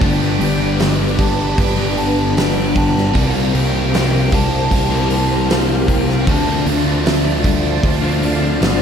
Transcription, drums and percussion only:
0.01 kick, open hi-hat
0.41 open hi-hat
0.79 snare, open hi-hat
1.19 kick, open hi-hat
1.58 kick, open hi-hat
1.97 open hi-hat
2.37 snare, open hi-hat
2.76 kick, open hi-hat
2.98 snare
3.15 kick, open hi-hat
3.55 open hi-hat
3.94 snare, open hi-hat
4.32 kick, open hi-hat
4.71 kick, open hi-hat
5.10 open hi-hat
5.50 snare, open hi-hat
5.88 kick, open hi-hat
6.09 snare
6.27 kick, open hi-hat
6.66 open hi-hat
7.06 snare, open hi-hat
7.44 kick, open hi-hat
7.83 kick, open hi-hat
8.23 open hi-hat
8.62 snare, open hi-hat

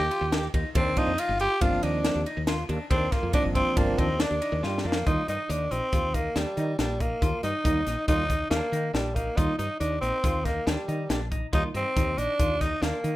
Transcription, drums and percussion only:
0.11 ride
0.32 snare, ride
0.54 kick, ride
0.75 kick, ride
0.97 kick, ride
1.18 ride
1.40 ride
1.61 kick, ride
1.83 ride
2.04 snare, ride
2.26 ride
2.47 snare, ride
2.69 ride
2.91 kick, ride
3.12 kick, snare, ride
3.33 kick, ride
3.55 kick, ride
3.77 kick, ride
3.99 kick, ride
4.20 snare, ride
4.42 ride
4.63 snare
4.78 snare
4.92 snare
5.07 kick, closed hi-hat
5.28 closed hi-hat
5.50 closed hi-hat
5.71 closed hi-hat
5.93 kick, closed hi-hat
6.14 kick, closed hi-hat
6.36 snare, closed hi-hat
6.57 closed hi-hat
6.79 snare, closed hi-hat
7.00 kick, closed hi-hat
7.22 kick, closed hi-hat
7.43 closed hi-hat
7.65 kick, closed hi-hat
7.87 snare, closed hi-hat
8.08 kick, closed hi-hat
8.30 kick, closed hi-hat
8.51 snare, closed hi-hat
8.73 closed hi-hat
8.95 snare, closed hi-hat
9.16 kick, closed hi-hat
9.38 kick, closed hi-hat
9.59 closed hi-hat
9.81 closed hi-hat
10.03 closed hi-hat
10.24 kick, closed hi-hat
10.45 kick, snare, closed hi-hat
10.67 snare, closed hi-hat
10.89 closed hi-hat
11.10 snare, closed hi-hat
11.32 kick, closed hi-hat
11.53 kick, closed hi-hat
11.75 closed hi-hat
11.97 kick, closed hi-hat
12.18 closed hi-hat
12.39 kick, closed hi-hat
12.61 kick, snare, closed hi-hat
12.83 snare, closed hi-hat
13.04 closed hi-hat

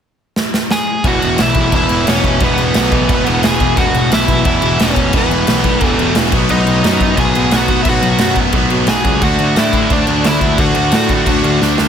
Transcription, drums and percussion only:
0.36 snare
0.54 snare
0.71 snare
1.04 kick, crash
1.22 crash
1.38 snare, crash
1.55 kick, crash
1.72 kick, crash
1.89 crash
2.07 snare, crash
2.24 kick, crash
2.40 kick, crash
2.58 crash
2.74 snare, crash
2.92 kick, crash
3.09 kick, crash
3.27 crash
3.43 snare, crash
3.60 kick, crash
3.77 kick, crash
3.94 crash
4.12 snare, crash
4.28 kick, crash
4.45 kick, crash
4.62 crash
4.79 snare, crash
4.96 kick, crash
5.13 kick, crash
5.31 crash
5.47 snare, crash
5.64 kick, crash
5.81 kick, crash
5.99 crash
6.15 snare, crash
6.32 kick, crash
6.49 crash
6.67 crash
6.84 snare, crash
7.00 kick, crash
7.17 kick, crash
7.35 crash
7.51 snare, crash
7.68 kick, crash
7.85 kick, crash
8.03 crash
8.18 snare, crash
8.35 kick, crash
8.53 kick, crash
8.70 crash
8.87 snare, crash
9.05 kick, crash
9.22 kick, crash
9.39 crash
9.56 snare, crash
9.73 kick, crash
9.90 kick, crash
10.07 crash
10.24 snare, crash
10.41 kick, crash
10.58 kick, crash
10.75 crash
10.92 snare, crash
11.09 kick, crash
11.26 kick, crash
11.44 crash
11.62 snare
11.78 snare

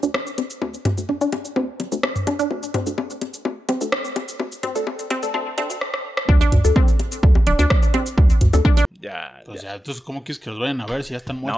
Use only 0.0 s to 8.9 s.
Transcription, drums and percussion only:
0.03 shaker
0.14 cross-stick, low bongo
0.27 shaker
0.38 closed hi-hat, low bongo
0.50 shaker
0.62 low bongo
0.74 shaker
0.85 closed hi-hat, mid tom, low bongo
0.98 shaker
1.09 low bongo
1.21 closed hi-hat, shaker
1.32 closed hi-hat, low bongo
1.45 shaker
1.56 low bongo
1.80 closed hi-hat, low bongo
1.92 shaker
2.03 cross-stick, low bongo
2.16 mid tom, shaker
2.27 closed hi-hat, low bongo
2.39 shaker
2.51 low bongo
2.63 shaker
2.74 closed hi-hat, mid tom, low bongo
2.87 shaker
2.98 low bongo
3.10 shaker
3.21 closed hi-hat, low bongo
3.34 shaker
3.45 low bongo
3.69 closed hi-hat, low bongo
3.81 shaker
3.92 cross-stick, low bongo
4.05 shaker
4.16 closed hi-hat, low bongo
4.28 shaker
4.40 low bongo
4.52 shaker
4.63 closed hi-hat, mid tom, low bongo
4.76 shaker
4.87 low bongo
4.99 closed hi-hat, shaker
5.10 closed hi-hat, low bongo
5.23 shaker
5.34 low bongo
5.58 closed hi-hat, low bongo
5.70 shaker
5.81 cross-stick
5.94 cross-stick
6.17 cross-stick
6.29 kick
6.41 low bongo, shaker
6.52 closed hi-hat, mid tom
6.64 shaker
6.76 kick, low bongo
6.88 shaker
6.99 closed hi-hat, low bongo
7.12 shaker
7.23 kick
7.35 low bongo
7.47 closed hi-hat
7.59 low bongo, shaker
7.70 kick, cross-stick
7.83 shaker
7.94 closed hi-hat, low bongo
8.06 shaker
8.18 kick, low bongo
8.30 shaker
8.41 closed hi-hat, mid tom
8.53 low bongo, shaker
8.65 kick
8.77 closed hi-hat, low bongo, shaker

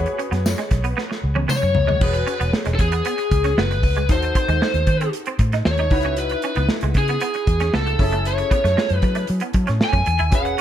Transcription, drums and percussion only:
0.06 closed hi-hat
0.19 closed hi-hat
0.33 snare, closed hi-hat
0.46 snare, tambourine
0.58 snare, closed hi-hat
0.71 kick, snare, closed hi-hat
0.84 closed hi-hat
0.98 snare
1.12 snare
1.36 high tom
1.49 mid tom, tambourine
1.75 floor tom
1.89 floor tom
2.01 kick, crash
2.14 closed hi-hat
2.27 closed hi-hat
2.41 closed hi-hat
2.53 snare
2.65 snare, closed hi-hat
2.79 kick, closed hi-hat
2.92 closed hi-hat
3.05 closed hi-hat
3.18 closed hi-hat
3.31 kick, closed hi-hat
3.44 snare, closed hi-hat
3.58 snare
3.71 closed hi-hat
3.83 kick, open hi-hat
3.96 closed hi-hat
4.09 kick, closed hi-hat
4.22 closed hi-hat
4.35 kick, closed hi-hat
4.48 closed hi-hat
4.62 snare
4.74 closed hi-hat
4.87 kick, closed hi-hat
5.01 closed hi-hat
5.13 closed hi-hat
5.26 closed hi-hat
5.39 kick, closed hi-hat
5.52 snare, closed hi-hat
5.65 snare
5.78 closed hi-hat
5.90 kick, open hi-hat
6.03 closed hi-hat
6.16 closed hi-hat
6.29 closed hi-hat
6.42 closed hi-hat
6.55 closed hi-hat
6.69 snare
6.81 closed hi-hat
6.94 kick, closed hi-hat
7.08 closed hi-hat
7.20 closed hi-hat
7.34 closed hi-hat
7.47 kick, closed hi-hat
7.60 snare, closed hi-hat
7.74 snare
7.87 closed hi-hat
7.99 kick, open hi-hat
8.12 closed hi-hat
8.25 closed hi-hat
8.38 closed hi-hat
8.51 kick, closed hi-hat
8.65 snare, closed hi-hat
8.78 snare
8.90 closed hi-hat
9.02 kick, closed hi-hat
9.15 closed hi-hat
9.27 closed hi-hat
9.40 closed hi-hat
9.53 kick, closed hi-hat
9.67 snare, closed hi-hat
9.81 snare
9.93 kick, closed hi-hat
10.06 closed hi-hat
10.19 closed hi-hat
10.32 kick, closed hi-hat
10.45 closed hi-hat

